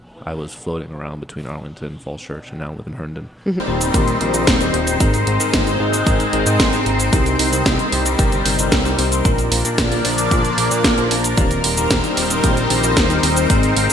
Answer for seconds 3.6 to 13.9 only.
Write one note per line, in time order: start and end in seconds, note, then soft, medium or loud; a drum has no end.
3.60 4.98 G3 medium
3.60 4.98 C4 medium
3.60 9.21 D#4 medium
3.60 7.09 A#4 medium
3.60 9.21 C5 medium
3.68 3.91 D#1 medium
3.68 3.91 D#3 medium
3.68 3.91 C4 medium
3.68 3.91 D#4 medium
3.68 3.91 G4 medium
3.68 3.91 C5 medium
3.81 closed hi-hat soft
3.81 cabasa medium
3.94 4.18 A#1 medium
3.94 4.12 D#3 medium
3.94 4.12 C4 medium
3.94 4.12 D#4 medium
3.94 4.12 G4 medium
3.94 4.12 A#4 medium
3.94 kick loud
3.94 closed hi-hat medium
3.94 cabasa soft
4.08 closed hi-hat soft
4.08 cabasa soft
4.21 4.33 A#1 medium
4.21 4.57 D#3 medium
4.21 4.57 C4 medium
4.21 4.57 D#4 medium
4.21 4.57 G4 medium
4.21 4.57 A#4 medium
4.21 closed hi-hat medium
4.34 4.46 A#1 loud
4.34 closed hi-hat soft
4.34 cabasa medium
4.47 4.71 D#1 medium
4.47 kick loud
4.47 snare loud
4.47 closed hi-hat medium
4.47 cabasa soft
4.61 4.97 D#3 medium
4.61 4.97 C4 medium
4.61 4.97 D#4 medium
4.61 4.97 G4 medium
4.61 4.97 C5 loud
4.61 closed hi-hat soft
4.61 cabasa soft
4.74 4.98 D#1 loud
4.74 closed hi-hat medium
4.87 closed hi-hat soft
4.87 cabasa medium
5.00 5.24 G#1 medium
5.00 5.37 G#2 medium
5.00 7.11 G#3 medium
5.00 5.37 C4 medium
5.00 9.21 C4 medium
5.00 5.37 D#4 medium
5.00 5.37 G#4 medium
5.00 5.37 A#4 medium
5.00 kick loud
5.00 closed hi-hat medium
5.00 cabasa soft
5.14 closed hi-hat soft
5.14 cabasa soft
5.27 5.39 G#1 loud
5.27 closed hi-hat medium
5.40 5.69 G#2 medium
5.40 5.69 C4 medium
5.40 5.69 D#4 medium
5.40 5.69 G#4 medium
5.40 5.69 A#4 medium
5.40 closed hi-hat soft
5.40 cabasa medium
5.53 5.77 G#1 loud
5.53 kick loud
5.53 snare loud
5.53 closed hi-hat medium
5.53 cabasa soft
5.67 closed hi-hat soft
5.67 cabasa soft
5.80 6.04 G#1 loud
5.80 6.03 G#2 medium
5.80 6.03 C4 medium
5.80 6.03 D#4 medium
5.80 6.03 G#4 medium
5.80 6.03 C5 medium
5.93 closed hi-hat soft
5.93 cabasa medium
6.07 6.18 G#1 loud
6.07 6.25 G#2 medium
6.07 6.25 C4 medium
6.07 6.24 D#4 medium
6.07 6.24 G#4 medium
6.07 6.24 A#4 medium
6.07 kick loud
6.07 closed hi-hat medium
6.07 cabasa medium
6.20 closed hi-hat soft
6.20 cabasa soft
6.33 6.45 G#1 medium
6.33 6.70 G#2 medium
6.33 6.70 C4 medium
6.33 6.70 D#4 medium
6.33 6.70 G#4 medium
6.33 6.70 A#4 medium
6.33 closed hi-hat medium
6.46 6.58 G#2 loud
6.46 closed hi-hat soft
6.46 cabasa medium
6.60 6.72 G#1 medium
6.60 kick loud
6.60 snare loud
6.60 closed hi-hat medium
6.60 cabasa medium
6.73 7.10 G#2 medium
6.73 7.10 C4 medium
6.73 7.10 D#4 medium
6.73 7.10 G#4 medium
6.73 7.10 C5 loud
6.73 closed hi-hat soft
6.73 cabasa soft
6.86 7.10 G#1 medium
6.86 closed hi-hat medium
7.00 closed hi-hat soft
7.00 cabasa medium
7.13 7.37 C2 loud
7.13 7.49 C3 medium
7.13 9.23 G3 medium
7.13 7.49 C4 medium
7.13 7.49 D#4 medium
7.13 7.50 G4 medium
7.13 13.93 A#4 medium
7.13 7.49 A#4 medium
7.13 kick loud
7.13 closed hi-hat medium
7.13 cabasa medium
7.26 closed hi-hat soft
7.26 cabasa soft
7.39 7.63 C2 medium
7.39 open hi-hat loud
7.53 7.81 C3 medium
7.53 7.81 C4 medium
7.53 7.81 D#4 medium
7.53 7.81 G4 medium
7.53 7.81 A#4 medium
7.53 closed hi-hat soft
7.53 cabasa medium
7.66 7.78 C2 loud
7.66 kick loud
7.66 snare loud
7.66 closed hi-hat medium
7.66 cabasa medium
7.79 closed hi-hat soft
7.79 cabasa soft
7.92 8.16 C2 medium
7.92 8.16 C3 medium
7.92 8.16 C4 medium
7.92 8.16 D#4 medium
7.92 8.16 G4 medium
7.92 8.16 C5 medium
7.92 open hi-hat loud
8.06 closed hi-hat soft
8.06 cabasa medium
8.19 8.43 G1 medium
8.19 8.37 C3 medium
8.19 8.37 C4 medium
8.19 8.37 D#4 medium
8.19 8.37 G4 medium
8.19 8.37 A#4 medium
8.19 kick loud
8.19 closed hi-hat medium
8.19 cabasa medium
8.32 closed hi-hat soft
8.32 cabasa soft
8.45 8.57 G1 medium
8.45 8.82 C3 medium
8.45 8.82 C4 medium
8.45 8.82 D#4 medium
8.45 8.82 G4 medium
8.45 8.82 A#4 medium
8.45 open hi-hat loud
8.59 8.71 G1 loud
8.59 closed hi-hat soft
8.59 cabasa medium
8.72 8.96 C2 medium
8.72 kick loud
8.72 snare loud
8.72 closed hi-hat medium
8.72 cabasa soft
8.85 9.22 C3 medium
8.85 9.22 C4 medium
8.85 9.22 D#4 medium
8.85 9.22 G4 medium
8.85 9.22 C5 loud
8.85 closed hi-hat soft
8.85 cabasa soft
8.99 9.22 C2 loud
8.99 open hi-hat loud
9.12 closed hi-hat soft
9.12 cabasa medium
9.25 9.49 A#1 medium
9.25 9.62 A#2 medium
9.25 11.35 F3 medium
9.25 9.62 A#3 medium
9.25 11.35 A#3 medium
9.25 9.62 D4 medium
9.25 11.36 D4 medium
9.25 9.62 F4 medium
9.25 9.62 A#4 medium
9.25 11.35 D5 medium
9.25 kick loud
9.25 closed hi-hat medium
9.25 cabasa medium
9.38 closed hi-hat soft
9.38 cabasa soft
9.52 9.64 A#1 loud
9.52 open hi-hat loud
9.65 9.93 A#2 medium
9.65 9.93 A#3 medium
9.65 9.93 D4 medium
9.65 9.93 F4 medium
9.65 9.93 A#4 medium
9.65 closed hi-hat soft
9.65 cabasa medium
9.78 10.02 A#1 loud
9.78 kick loud
9.78 snare loud
9.78 closed hi-hat medium
9.78 cabasa medium
9.92 open hi-hat medium
9.92 cabasa soft
10.05 10.28 A#1 loud
10.05 10.28 A#2 medium
10.05 10.28 A#3 medium
10.05 10.28 D4 medium
10.05 10.28 F4 medium
10.05 10.28 C5 medium
10.05 open hi-hat loud
10.18 closed hi-hat soft
10.18 cabasa medium
10.31 10.43 A#1 loud
10.31 10.49 A#2 medium
10.31 10.49 A#3 medium
10.31 10.49 D4 medium
10.31 10.49 F4 medium
10.31 10.49 A#4 loud
10.31 kick loud
10.31 closed hi-hat medium
10.31 cabasa medium
10.45 closed hi-hat soft
10.45 cabasa soft
10.58 10.70 A#1 medium
10.58 10.95 A#2 medium
10.58 10.95 A#3 medium
10.58 10.95 D4 medium
10.58 10.95 F4 medium
10.58 10.95 A#4 medium
10.58 open hi-hat loud
10.71 10.83 A#2 loud
10.71 closed hi-hat soft
10.71 cabasa medium
10.84 11.08 A#1 loud
10.84 kick loud
10.84 snare loud
10.84 closed hi-hat medium
10.84 cabasa medium
10.98 11.34 A#2 medium
10.98 11.34 A#3 medium
10.98 11.34 D4 medium
10.98 11.34 F4 medium
10.98 11.34 C5 loud
10.98 closed hi-hat soft
10.98 cabasa soft
11.11 11.35 A#1 medium
11.11 open hi-hat loud
11.24 closed hi-hat soft
11.24 cabasa medium
11.37 11.61 D#1 loud
11.37 11.74 D#3 medium
11.37 13.48 G3 medium
11.37 13.93 C4 medium
11.37 11.74 C4 medium
11.37 13.93 D#4 medium
11.37 11.74 D#4 medium
11.37 11.74 G4 medium
11.37 11.74 A#4 medium
11.37 13.93 C5 medium
11.37 kick loud
11.37 closed hi-hat loud
11.37 cabasa medium
11.51 closed hi-hat soft
11.51 cabasa soft
11.64 11.88 D#1 medium
11.64 open hi-hat loud
11.77 12.06 D#3 medium
11.77 12.06 C4 medium
11.77 12.06 D#4 medium
11.77 12.06 G4 medium
11.77 12.06 A#4 medium
11.77 closed hi-hat soft
11.77 cabasa medium
11.91 12.02 D#1 loud
11.91 kick loud
11.91 snare loud
11.91 closed hi-hat medium
11.91 cabasa soft
12.04 closed hi-hat soft
12.04 cabasa soft
12.17 12.41 D#1 medium
12.17 12.41 D#3 medium
12.17 12.41 C4 medium
12.17 12.41 D#4 medium
12.17 12.41 G4 medium
12.17 12.41 C5 medium
12.17 open hi-hat loud
12.30 closed hi-hat soft
12.30 cabasa medium
12.44 12.67 A#1 medium
12.44 12.62 D#3 medium
12.44 12.62 C4 medium
12.44 12.62 D#4 medium
12.44 12.62 G4 medium
12.44 12.62 A#4 loud
12.44 kick loud
12.44 closed hi-hat loud
12.44 cabasa medium
12.57 closed hi-hat soft
12.57 cabasa soft
12.70 12.82 A#1 medium
12.70 13.07 D#3 medium
12.70 13.07 C4 medium
12.70 13.07 D#4 medium
12.70 13.07 G4 medium
12.70 13.07 A#4 medium
12.70 open hi-hat loud
12.83 12.95 A#1 loud
12.83 closed hi-hat soft
12.83 cabasa medium
12.97 13.21 D#1 medium
12.97 kick loud
12.97 snare loud
12.97 closed hi-hat medium
12.97 cabasa medium
13.10 13.47 D#3 medium
13.10 13.47 C4 medium
13.10 13.47 D#4 medium
13.10 13.47 G4 medium
13.10 13.47 C5 loud
13.10 closed hi-hat soft
13.10 cabasa soft
13.23 13.47 D#1 loud
13.23 open hi-hat loud
13.37 closed hi-hat soft
13.37 cabasa medium
13.50 13.74 G#1 medium
13.50 13.87 G#2 medium
13.50 13.93 G#3 medium
13.50 13.87 C4 medium
13.50 13.87 D#4 medium
13.50 13.87 G#4 medium
13.50 13.87 A#4 medium
13.50 kick loud
13.50 closed hi-hat loud
13.50 cabasa soft
13.63 closed hi-hat soft
13.63 cabasa soft
13.77 13.88 G#1 loud
13.77 open hi-hat loud
13.90 closed hi-hat soft
13.90 cabasa medium